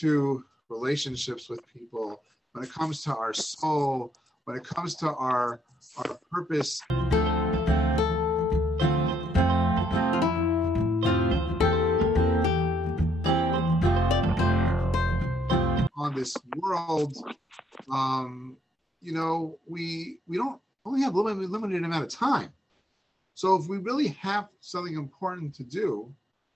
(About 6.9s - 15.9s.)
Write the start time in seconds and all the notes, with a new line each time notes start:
Already playing: C2 F4
6.97 F2 C3 F3
7.10 D2 D3 F3 A3 C4 F4 A4
7.26 C5
7.53 D2 D3 F3 A4
7.66 D2 D3 F3 A3 C4 F4
7.93 D3 F3
7.98 A4
8.07 D3 F3
8.36 D3 F3
8.50 D2 D3 F3
8.80 D3 F3 A3 C4 F4 C5
9.07 D3 F3 C5
9.21 D3 F3
9.34 F2 C3 F3 A3 C4 F4
9.49 C5
9.76 F2 C3 F3 A4
9.91 F2 C3 F3 A3 C4 F4
10.13 F4
10.20 F2 C3 F3 E4
10.33 F2 C3 F3
10.62 F2 C3 F3
10.75 F2 A2 C3 F3
11.03 F2 C3 F3 A3 C4 F4 C5
11.31 D2 F2 C3 F3 C5
11.46 F2 C3 F3
11.60 E2 E3 A#3 C4 G4 A4
11.73 C5
12.00 E2 E3 A#3
12.15 E2 E3 A#3 C4 G4
12.42 E3 A#3 G4
12.56 E3 A#3
12.84 E3 A#3
12.98 E2 E3 A#3
13.24 E3 A#3 C4 G4 D5
13.53 E3 A#3 C5
13.67 E3 A#3
13.81 F1 F2 C3 F3 A3 C4 F4
13.96 C5
14.11 D5
14.23 F1 F2 C3 F3 A4
14.37 F1 F2 C3 F3 A3 C4 F4 C5
14.66 F2 C3 F3
14.79 F2 C3 F3
14.94 C5
15.05 F2 C3 F3
15.20 C2 F2 C3 F3
15.49 F2 C3 F3 A3 C4 F4 C5
15.77 C2 F2 C3 F3 C5